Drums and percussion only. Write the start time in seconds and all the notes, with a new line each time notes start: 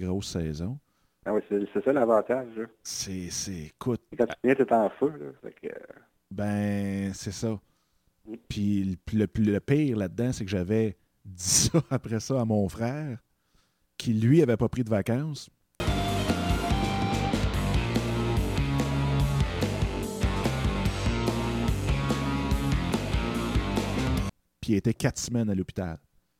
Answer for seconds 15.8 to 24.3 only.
15.87 kick, open hi-hat
16.08 open hi-hat
16.29 snare, open hi-hat
16.50 kick, open hi-hat
16.70 kick, high tom
16.82 snare
17.02 mid tom
17.13 snare
17.33 snare
17.43 kick
17.54 kick, open hi-hat
17.74 kick
17.95 snare, open hi-hat
18.37 kick, open hi-hat
18.58 kick
18.78 snare, open hi-hat
19.20 kick, open hi-hat
19.40 kick
19.61 snare, open hi-hat
19.82 kick
20.03 open hi-hat
20.23 kick
20.35 snare
20.44 snare, open hi-hat
20.65 kick
20.85 kick, crash
21.06 kick
21.27 snare, open hi-hat
21.68 kick, open hi-hat
21.89 kick
22.09 snare, open hi-hat
22.51 kick, open hi-hat
22.72 kick
22.93 snare, open hi-hat
23.13 kick
23.35 open hi-hat
23.55 kick
23.76 snare, open hi-hat
23.88 snare
23.97 snare
24.07 floor tom
24.17 kick, crash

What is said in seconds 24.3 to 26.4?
puis il était quatre semaines à l'hôpital.